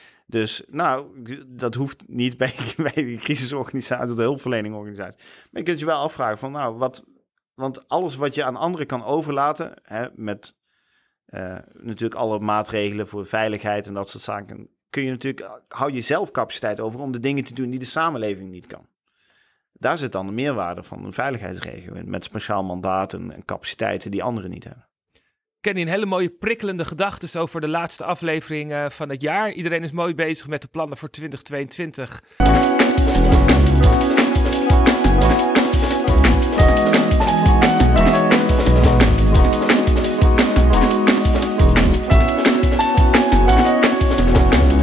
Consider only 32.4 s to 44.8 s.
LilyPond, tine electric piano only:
\new Staff \with { instrumentName = "Tine electric piano" } { \time 4/4 \key a \lydian \tempo 4 = 174 <b cis' e' fis'>2~ <b cis' e' fis'>8 <b cis' e' fis'>4. | <b cis' e' fis'>2~ <b cis' e' fis'>8 <b cis' e' fis'>4. | <b cis' e' fis'>2~ <b cis' e' fis'>8 <b cis' e' fis'>4. | <gis b dis' fis'>2~ <gis b dis' fis'>8 <gis b dis' fis'>4. |
<gis b dis' fis'>2~ <gis b dis' fis'>8 <gis b dis' fis'>4. | <gis b dis' fis'>2~ <gis b dis' fis'>8 <gis b dis' fis'>4. | <gis b dis' fis'>2~ <gis b dis' fis'>8 <gis b dis' fis'>4 r8 | <b cis' e' fis'>2~ <b cis' e' fis'>8 <b cis' e' fis'>4. |
<b cis' e' fis'>2~ <b cis' e' fis'>8 <b cis' e' fis'>4. | }